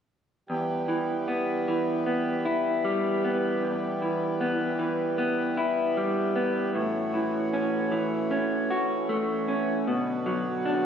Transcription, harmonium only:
0.49 E3 G3 B3 G4
6.76 A3 C#4 F#4
9.87 D3 F#3 B3

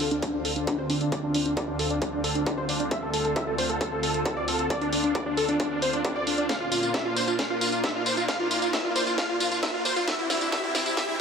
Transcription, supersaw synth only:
0.00 A4
0.11 D4
0.22 D4
0.34 D4
0.45 A4
0.56 D4
0.67 D4
0.78 C5
0.90 D4
1.01 D4
1.12 D5
1.24 D4
1.35 D4
1.46 D4
1.57 D5
1.68 D4
1.79 A4
1.90 D4
2.02 D4
2.13 D4
2.24 A4
2.35 D4
2.46 D4
2.58 C5
2.69 D4
2.80 D4
2.91 E5
3.03 A4
3.14 A4
3.25 A4
3.36 E5
3.47 A4
3.58 C5
3.70 A4
3.81 A4
3.92 A4
4.03 A4
4.15 A4
4.26 A4
4.37 D5
4.48 A4
4.59 A4
4.70 D5
4.82 D4
4.93 D4
5.04 D4
5.15 D5
5.26 D4
5.37 A4
5.49 D4
5.60 D4
5.71 D4
5.82 C5
5.93 D4
6.05 D4
6.16 D5
6.27 D4
6.38 D4
6.49 F5
6.60 F4
6.72 F4
6.83 F4
6.94 E5
7.05 F4
7.16 C5
7.28 F4
7.39 F5
7.50 F4
7.61 F4
7.73 F4
7.84 E5
7.95 F4
8.06 C5
8.17 F4
8.29 F5
8.40 F4
8.51 F4
8.62 F4
8.74 E5
8.85 F4
8.96 C5
9.07 F4
9.18 F5
9.29 F4
9.41 F4
9.52 F4
9.63 E5
9.74 F4
9.85 C5
9.96 F4
10.08 E5
10.19 E4
10.30 E4
10.42 E4
10.53 E5
10.64 E4
10.75 E4
10.86 E4
10.97 E5
11.09 E4

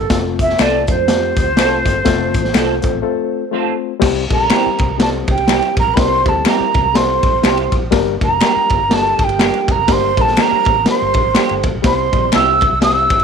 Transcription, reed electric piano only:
0.10 A3 C4 F4 A4
0.58 A3 C4 F4 A4
0.87 A3 C4 F4 A4
1.07 A3 C4 F4 G4
1.56 A3 C4 F4 G#4
1.63 A4
2.05 A3 C4 F4 A4
2.53 A3 C4 F4 A4
2.82 A3 C4 F4 A4
3.02 A3 C4 F4 A4
3.51 A3 C4 F4 C5
4.00 G3 C4 E4 G4 C5
4.30 G3 C4 E4 G4 A4
4.50 G3 C4 E4 G4 C5
4.98 G3 C4 E4 G4 C5
5.47 G3 C4 E4 G4 C5
5.95 G3 C4 E4 G4 A#4
6.24 G3 C4 E4 G4 C5
6.44 G3 C4 E4 G4 C5
6.93 G3 C4 E4 G4 A4
7.42 G3 C4 E4 G4 C5
7.91 G3 A#3 D4 G4 A#4
8.20 G3 A#3 D4 G4 A#4
8.41 G3 A#3 D4 G4 A#4
8.89 G3 A#3 D4 G4 A#4
9.38 G3 A#3 D4 G4 A4
9.45 A#4
9.87 G3 A#3 D4 G4 A#4
10.17 G3 A#3 D4 G4 A#4
10.36 G3 A3 D4 G4 C5
10.42 A#3
10.84 G3 A#3 D4 G4 A#4
11.35 G3 A#3 D4 G4 A4
11.83 G3 C4 E4 G4 C5
12.12 G3 C4 E4 G4 D5
12.32 G3 C4 E4 G4 C5
12.81 G3 C4 E4 G4 C5

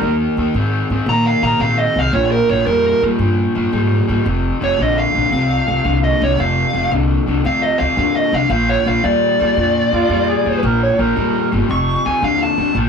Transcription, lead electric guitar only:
1.09 A#5
1.26 F5
1.43 A#5
1.61 F5
1.79 D#5
1.99 F5
2.14 C#5
2.31 A#4
2.50 C#5
2.66 A#4
4.64 C#5
4.82 D#5
4.99 F5
6.04 D#5
6.23 C#5
6.40 F5
7.46 F5
7.63 D#5
7.79 F5
7.99 F5
8.16 D#5
8.34 F5
8.50 F5
8.70 C#5
8.87 F5
9.05 D5
11.71 C#6
12.06 G#5
12.24 F5
12.43 A5

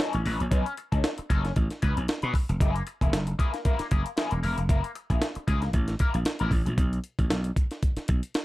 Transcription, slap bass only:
0.14 A1
0.26 A1
0.41 A#1
0.52 B1
0.92 C#2
1.19 muted slap bass stroke
1.30 F#1
1.56 A1
1.83 C#2
1.97 B1
2.23 B2
2.49 F1
2.61 F#1
3.01 E1
3.13 F#1
3.80 muted slap bass stroke
3.92 F#1
4.32 E1
4.44 E1
4.58 F1
4.69 F#1
5.10 A#1
5.36 muted slap bass stroke
5.48 C#2
5.74 A1
6.14 A#1
6.41 A1
6.51 A1
6.66 A#1
6.78 B1
7.19 A1
7.30 B1
7.97 muted slap bass stroke
8.09 B1

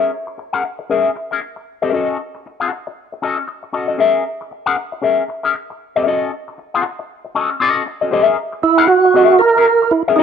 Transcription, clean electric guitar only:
Already playing: G#4 A#4 E5
0.27 muted clean electric guitar stroke
0.38 muted clean electric guitar stroke
0.53 C#4 G#4 A#4 F#5
0.64 muted clean electric guitar stroke
0.79 muted clean electric guitar stroke
0.90 C#4 G#4 A#4 E5
1.16 muted clean electric guitar stroke
1.31 C#4 G#4 A#4 E5
1.40 muted clean electric guitar stroke
1.56 muted clean electric guitar stroke
1.82 C#4 G#4 A#4 E5
1.93 C#4 F#4 A4 D#5
2.35 muted clean electric guitar stroke
2.46 muted clean electric guitar stroke
2.60 C#4 F#4 A4 F#5
2.71 muted clean electric guitar stroke
2.87 muted clean electric guitar stroke
3.12 muted clean electric guitar stroke
3.22 C#4 F#4 A4 D#5
3.38 muted clean electric guitar stroke
3.47 muted clean electric guitar stroke
3.63 muted clean electric guitar stroke
3.73 C#4 F#4 A4 D#5
3.88 C#4 F#4 A4 D#5
3.98 C#4 G#4 A#4 E5
4.41 muted clean electric guitar stroke
4.51 muted clean electric guitar stroke
4.66 C#4 G#4 A#4 F#5
4.77 muted clean electric guitar stroke
4.92 muted clean electric guitar stroke
5.02 C#4 G#4 A#4 E5
5.28 muted clean electric guitar stroke
5.43 C#4 G#4 A#4 E5
5.55 muted clean electric guitar stroke
5.70 muted clean electric guitar stroke
5.96 C#4 G#4 A#4 E5
6.06 C#4 F#4 A4 D#5
6.48 muted clean electric guitar stroke
6.58 muted clean electric guitar stroke
6.74 C#4 F#4 A4 F#5
6.85 muted clean electric guitar stroke
6.99 muted clean electric guitar stroke
7.25 muted clean electric guitar stroke
7.35 C#4 F#4 A4 D#5
7.50 muted clean electric guitar stroke
7.60 C#4 F#4 A4 D#5
7.86 muted clean electric guitar stroke
8.01 C#4 F#4 A4 D#5
8.11 C#4 G#4 A#4 E5
8.52 muted clean electric guitar stroke
8.62 muted clean electric guitar stroke
8.77 C#4 G#4 A#4 F#5
8.88 muted clean electric guitar stroke
9.05 muted clean electric guitar stroke
9.14 C#4 G#4 A#4 E5
9.40 muted clean electric guitar stroke
9.56 C#4 G#4 A#4 E5
9.67 muted clean electric guitar stroke
9.82 muted clean electric guitar stroke
10.08 C#4 G#4 A#4 E5
10.18 C#4 F#4 A4 D#5

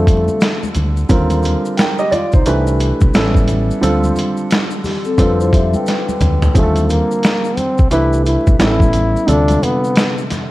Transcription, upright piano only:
Already playing: D3 G3 C4 F4 A4
1.09 D3 G3 C4 F4 A#4
1.77 A#4 G5
1.99 G4 D#5
2.11 F4 D5
2.34 D#4 C5
2.46 E3 A3 D4 G4 B4
3.15 G3 B3 C#4 E4 A4
3.81 D3 G3 C4 F4 A4
5.18 D3 G3 C4 F4 A4
6.54 D3 G3 C4 F4 G#4
6.63 A4
7.91 E3 A3 D4 G4 B4
8.59 G3 B3 C#4 E4 G4
8.66 A4
9.27 C3 D3 G3 F4 A4

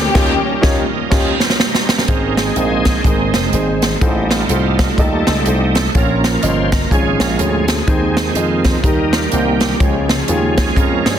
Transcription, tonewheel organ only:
Already playing: G#3 C4 D4 F4 A#4
0.16 F3 C#4 D#4 F4 A#4
0.22 G3
0.93 D#5
1.11 F5
1.41 G5
1.59 D#4 C5 A#5
1.89 C#4 A#4
2.08 G#3 C4 D#4
2.38 G#4
2.98 D4
3.05 D#4
4.01 G3 A3 D#4
4.29 F4
4.99 A4
5.76 A4
5.91 A4
5.97 F3 A#3 C#4 A#4
6.45 C5
6.75 A#4
6.93 F3 G#3 C#4 G#4
7.22 A#4
7.40 G#4
7.70 G#4
7.88 D#3 G#3 C4
8.32 E4
8.39 F4
8.84 D#3 G3 A#3 D#4
9.14 F4
9.34 G4
9.81 F3 G#3 C#4
10.57 G#4
10.76 A#4
11.05 G#4

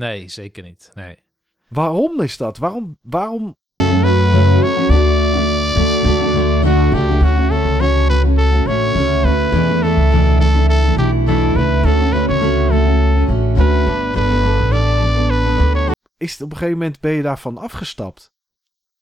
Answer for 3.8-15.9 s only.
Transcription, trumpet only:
Already playing: A4
4.04 B4
4.63 C#5
4.90 D5
6.66 F#4
6.94 G4
7.24 F#4
7.51 A4
7.81 C#5
8.10 B4
8.37 A4
8.67 C#5
9.25 B4
9.83 A4
10.40 A4
10.70 A4
10.98 G4
11.28 A4
11.56 B4
11.85 A4
12.13 B4
12.29 C#5
12.72 A4
13.59 B4
14.16 B4
14.72 D5
15.30 B4
15.75 C#5
15.89 F#4

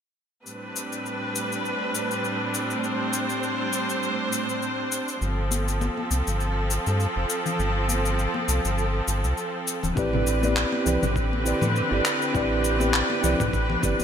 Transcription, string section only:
0.46 A2 G3 C4 D4 B4
2.84 C5
5.22 F3 C4 A4
9.97 D3 C4 G4 B4

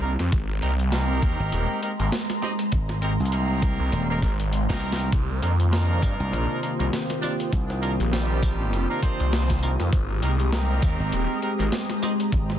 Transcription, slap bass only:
1.40 G#1
2.73 G#1
3.20 C2
3.92 D#1
4.70 C2
6.20 C2
7.53 C2
11.00 G#1
12.33 G#1

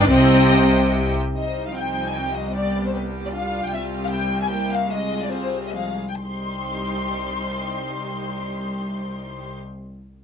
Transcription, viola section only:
0.01 D4
0.10 C4
1.35 G3 D#4
1.74 F3 C4
2.55 G3 B3
3.35 D4
3.72 G3 C4
4.51 A#3
4.92 G#3 C4
5.31 G3 C4
5.74 F3 G#3
6.19 G3 D#4

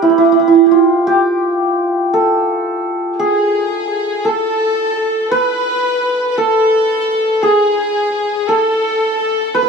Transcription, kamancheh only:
3.19 G#4
3.91 G#4
4.26 A4
4.96 A4
5.32 B4
6.38 A4
7.43 G#4
8.13 G#4
8.47 A4
9.19 A4
9.55 B4

